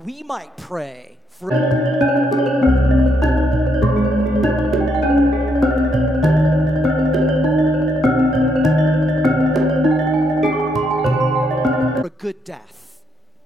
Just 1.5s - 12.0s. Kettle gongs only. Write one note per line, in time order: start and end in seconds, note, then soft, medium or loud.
1.50 3.19 C3 medium
1.50 1.97 C4 soft
2.01 2.09 C#4 soft
2.62 4.39 C4 medium
2.66 6.21 C2 medium
3.22 3.30 C#4 soft
4.42 4.50 C#4 soft
5.03 5.62 C#4 medium
5.63 5.71 C#4 soft
6.23 8.00 D#3 medium
6.84 6.92 C#4 soft
7.44 9.21 D#4 medium
8.04 8.12 C#4 soft
8.65 10.41 D#3 medium
9.26 9.34 C#4 soft
9.85 11.62 D#4 medium
10.45 10.53 C#4 soft
11.05 12.03 C3 soft
11.65 11.73 C#4 soft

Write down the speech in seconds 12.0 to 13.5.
a good death.